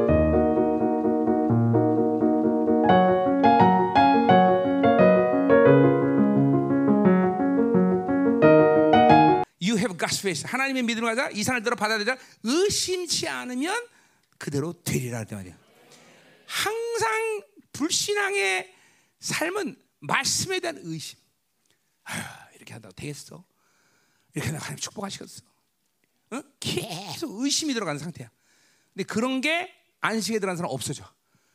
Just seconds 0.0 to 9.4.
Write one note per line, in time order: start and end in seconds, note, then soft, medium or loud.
0.08 0.32 D#2 soft
0.08 2.20 D#5 medium
0.33 0.50 A#3 soft
0.33 0.50 D#4 soft
0.33 0.50 F#4 soft
0.56 0.73 A#3 soft
0.56 0.73 D#4 soft
0.56 0.73 F#4 soft
0.80 0.96 A#3 soft
0.80 0.97 D#4 soft
0.80 0.97 F#4 soft
1.03 1.20 A#3 soft
1.03 1.21 D#4 soft
1.03 1.21 F#4 soft
1.26 1.43 A#3 soft
1.26 1.44 D#4 soft
1.26 1.44 F#4 soft
1.49 1.73 A#2 soft
1.73 1.90 A#3 soft
1.73 1.91 D#4 soft
1.73 1.91 F#4 soft
1.96 2.13 A#3 soft
1.96 2.14 D#4 soft
1.96 2.14 F#4 soft
2.20 2.37 A#3 soft
2.20 2.37 D#4 soft
2.20 2.38 F#4 soft
2.43 2.60 A#3 soft
2.43 2.61 D#4 soft
2.43 2.61 F#4 soft
2.67 2.84 A#3 soft
2.67 2.84 D#4 soft
2.67 2.84 F#4 soft
2.84 2.91 G#5 medium
2.89 3.07 F#3 soft
2.89 3.39 C#5 medium
2.89 3.21 F#5 medium
3.08 3.27 F#4 soft
3.26 3.44 C#4 soft
3.43 3.61 A#3 soft
3.43 3.60 F5 medium
3.43 3.61 G#5 medium
3.60 3.77 F#3 soft
3.60 3.93 F#5 medium
3.60 3.91 A#5 medium
3.79 3.96 F#4 soft
3.96 4.13 C#4 soft
3.96 4.28 F5 medium
3.96 4.26 G#5 medium
4.14 4.31 A#3 soft
4.29 4.46 F#3 soft
4.29 4.78 C#5 medium
4.29 4.77 F#5 medium
4.48 4.66 F#4 soft
4.65 4.83 C#4 soft
4.83 5.00 A#3 soft
4.83 4.99 C#5 medium
4.83 5.00 F5 medium
4.99 5.16 F#3 soft
4.99 5.48 B4 medium
4.99 5.50 D#5 medium
5.16 5.34 F#4 soft
5.33 5.51 C#4 soft
5.50 5.67 A#3 soft
5.50 5.67 A#4 medium
5.50 5.67 C#5 medium
5.65 5.83 C#3 soft
5.65 8.04 G#4 soft
5.65 8.03 B4 medium
5.83 6.02 F4 soft
6.02 6.20 C#4 medium
6.18 6.36 G#3 soft
6.36 6.53 C#3 medium
6.53 6.71 F4 soft
6.70 6.88 C#4 soft
6.88 7.05 G#3 soft
7.05 7.22 F#3 medium
7.23 7.41 F#4 soft
7.39 7.57 C#4 soft
7.57 7.75 A#3 soft
7.74 7.91 F#3 medium
7.91 8.09 F#4 soft
8.08 8.26 C#4 medium
8.25 8.42 A#3 soft
8.42 8.59 D#3 medium
8.42 8.90 A#4 medium
8.42 8.89 D#5 medium
8.59 8.77 F#4 soft
8.76 8.94 D#4 medium
8.93 9.11 A#3 medium
8.93 9.10 D#5 medium
8.93 9.10 F#5 medium
9.09 9.26 D#3 soft
9.09 9.42 F5 medium
9.09 9.30 G#5 medium
9.28 9.44 F#4 medium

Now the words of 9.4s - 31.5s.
You have God's faith. 하나님의 믿음을 가자 이 산을 들어 받아들이자 의심치 않으면 그대로 되리라 그 말이야. 항상 불신앙의 삶은 말씀에 대한 의심. 아휴, 이렇게 한다고 되겠어? 이렇게 한다고 하나님 축복하시겠어? 어? 계속 의심이 들어가는 상태야. 근데 그런 게 안식에 들어간 사람 없어져.